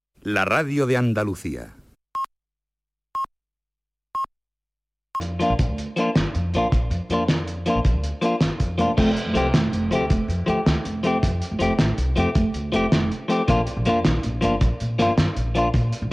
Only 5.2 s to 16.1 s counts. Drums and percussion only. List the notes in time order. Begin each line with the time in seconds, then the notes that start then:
5.21 closed hi-hat
5.41 closed hi-hat
5.59 kick, closed hi-hat
5.78 closed hi-hat
5.97 closed hi-hat
6.15 snare, closed hi-hat
6.35 closed hi-hat
6.54 closed hi-hat
6.72 kick, closed hi-hat
6.91 closed hi-hat
7.10 closed hi-hat
7.28 snare, closed hi-hat
7.47 closed hi-hat
7.66 closed hi-hat
7.85 kick, closed hi-hat
8.03 closed hi-hat
8.22 closed hi-hat
8.41 snare, closed hi-hat
8.60 kick, closed hi-hat
8.79 closed hi-hat
8.97 kick, crash
9.17 closed hi-hat
9.35 closed hi-hat
9.54 snare, closed hi-hat
9.73 closed hi-hat
9.92 closed hi-hat
10.10 kick, closed hi-hat
10.30 closed hi-hat
10.48 closed hi-hat
10.67 snare, closed hi-hat
10.85 closed hi-hat
11.04 closed hi-hat
11.23 kick, closed hi-hat
11.42 closed hi-hat
11.60 closed hi-hat
11.79 snare, closed hi-hat
11.98 closed hi-hat
12.16 closed hi-hat
12.35 kick, closed hi-hat
12.54 closed hi-hat
12.74 closed hi-hat
12.92 snare, closed hi-hat
13.11 closed hi-hat
13.30 closed hi-hat
13.48 kick, closed hi-hat
13.67 closed hi-hat
13.85 closed hi-hat
14.04 snare, closed hi-hat
14.23 closed hi-hat
14.42 closed hi-hat
14.61 kick, closed hi-hat
14.80 closed hi-hat
14.99 snare, closed hi-hat
15.18 snare, closed hi-hat
15.36 closed hi-hat
15.55 closed hi-hat
15.74 kick, closed hi-hat
15.92 closed hi-hat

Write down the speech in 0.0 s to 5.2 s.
la radio de Andalucía.